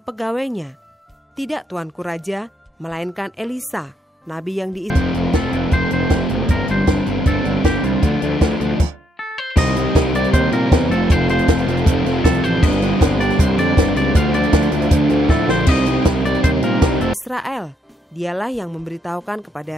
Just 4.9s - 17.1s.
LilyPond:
<<
  \new Staff \with { instrumentName = "Clean electric guitar" } { \time 4/4 \key c \dorian \tempo 4 = 157 c''8 r8 a'4 c''8 c''4 r8 | bes'8 c''4. a'4 g'8 f'8~ | f'2. a'8 c''8 | ees''4. d''8 c''8 bes'4 a'8 |
c''8 c''4. r4 a'8 c''8 | ees''4. d''8 c''8 d''4 d''8 | f''8 d''4. r4 a'8 c''8 | ees''4. d''8 c''8 bes'4 a'8 | }
  \new Staff \with { instrumentName = "Analog synth pad" } { \time 4/4 \key c \dorian << { r1 | r1 | r1 | <ees' g' g''>2.~ <ees' g' g''>8 <f' a' a''>8~ |
<f' a' a''>1 | <d g' g''>1 | <d' a' f''>1 | <ees' g' g''>2.~ <ees' g' g''>8 <f' a' a''>8 | } \\ { r1 | r1 | r1 | c''2.~ c''8 c''8~ |
c''1~ | c''1 | c''1~ | c''1 | } >> }
  \new Staff \with { instrumentName = "Overdriven electric guitar" } { \clef bass \time 4/4 \key c \dorian f8 f8 c'8 f8 a8 c'8 a8 f8 | g,8 g8 d'8 g8 c'8 d'8 c'8 g8 | d8 f8 d'8 f8 r2 | <c ees g c' g'>8 <c ees g c' g'>8 <c ees g c' g'>8 <c ees g c' g'>8 <c ees g c' g'>8 <c ees g c' g'>8 <c ees g c' g'>8 <f a c' f'>8 |
<f a c' f'>8 <f a c' f'>8 <f a c' f'>8 <f a c' f'>8 <f a c' f'>8 <f a c' f'>8 <f a c' f'>8 <f a c' f'>8 | <g, d g c' d'>8 <g, d g c' d'>8 <g, d g c' d'>8 <g, d g c' d'>8 <g, d g c' d'>8 <g, d g c' d'>8 <g, d g c' d'>8 <g, d g c' d'>8 | <d f a d'>8 <d f a d'>8 <d f a d'>8 <d f a d'>8 <d f a d'>8 <d f a d'>8 <d f a d'>8 <d f a d'>8 | <c g c' ees'>8 <c g c' ees'>8 <c g c' ees'>8 <c g c' ees'>8 <c g c' ees'>8 <c g c' ees'>8 <c g c' ees'>8 <f, c f a c'>8 | }
  \new Staff \with { instrumentName = "Overdriven electric guitar" } { \clef bass \time 4/4 \key c \dorian <f, c f a c'>8 <f a c'>8 <c f a c'>8 <f a c'>8 <f, c f a c'>8 <f a c'>8 <c f a c'>4 | <g, d g c' d'>8 <g c' d'>8 <d g c' d'>8 <g c' d'>8 <g, d g c' d'>8 <g c' d'>8 <d g c' d'>4 | <d f a d'>8 <f a d'>8 <d f a d'>8 <f a d'>8 r2 | <c g c' ees'>8 <c g c' ees'>8 <c g c' ees'>8 <c g c' ees'>8 <c g c' ees'>8 <c g c' ees'>8 <c g c' ees'>8 <f, c f a c'>8 |
<f, c f a c'>8 <f, c f a c'>8 <f, c f a c'>8 <f, c f a c'>8 <f, c f a c'>8 <f, c f a c'>8 <f, c f a c'>8 <f, c f a c'>8 | <g, d g c' d'>8 <g, d g c' d'>8 <g, d g c' d'>8 <g, d g c' d'>8 <g, d g c' d'>8 <g, d g c' d'>8 <g, d g c' d'>8 <g, d g c' d'>8 | <d f a d'>8 <d f a d'>8 <d f a d'>8 <d f a d'>8 <d f a d'>8 <d f a d'>8 <d f a d'>8 <d f a d'>8 | <c g c' ees'>8 <c g c' ees'>8 <c g c' ees'>8 <c g c' ees'>8 <c g c' ees'>8 <c g c' ees'>8 <c g c' ees'>8 <f, c f a c'>8 | }
  \new Staff \with { instrumentName = "Picked electric bass" } { \clef bass \time 4/4 \key c \dorian f,,8 f,,8 f,,8 f,,8 f,,8 f,,8 f,,8 fis,,8 | g,,8 g,,8 g,,8 g,,8 g,,8 g,,8 g,,8 c,8 | d,8 d,8 d,8 d,8 r2 | c,4 c,4 ees,8 bes,8 e,8 f,,8 |
f,,4 f,,8 f,,8 f,,8 f,,8 c,8 a,,8 | g,,4 g,,4 c,8 f,8 g,,8 des,8 | d,4 d,8 d,8 d,8 d,8 a,8 bes,,8 | c,4 c,4 ees,8 bes,8 c,8 f,,8 | }
  \new DrumStaff \with { instrumentName = "Drums" } \drummode { \time 4/4 <hh bd>8 hh8 <hh bd sn>8 hh8 <hh bd>8 hh8 <hh bd sn>8 hh8 | <hh bd>8 hh8 <hh bd sn>8 hh8 <hh bd>8 hh8 <hh bd sn>8 hh8 | <hh bd>8 hh8 <hh bd sn>8 hh8 <cymc bd>4 r4 | <cymc bd>16 hh16 hh8 <hh bd sn>8 hh16 hh16 <hh bd>8 hh8 <hh bd sn>8 hh8 |
<hh bd>8 hh16 hh16 <hh bd sn>16 hh16 hh16 hh16 <hh bd>8 <hh sn>8 <hh bd sn>16 hh16 hh8 | <cymc bd>16 hh16 hh8 <hh bd sn>8 hh16 <hh sn>16 <hh bd>8 hh8 <hh bd sn>8 hh8 | <hh bd>8 hh16 hh16 <hh bd sn>16 hh16 hh16 hh16 <hh bd>8 hh8 <bd sn>8 sn8 | <cymc bd>16 hh16 hh8 <hh bd sn>8 hh16 hh16 <hh bd>8 hh8 <hh bd sn>8 hh8 | }
>>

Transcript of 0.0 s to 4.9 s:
pegawainya, Tidak tuanku Raja, melainkan Elisa, nabi yang di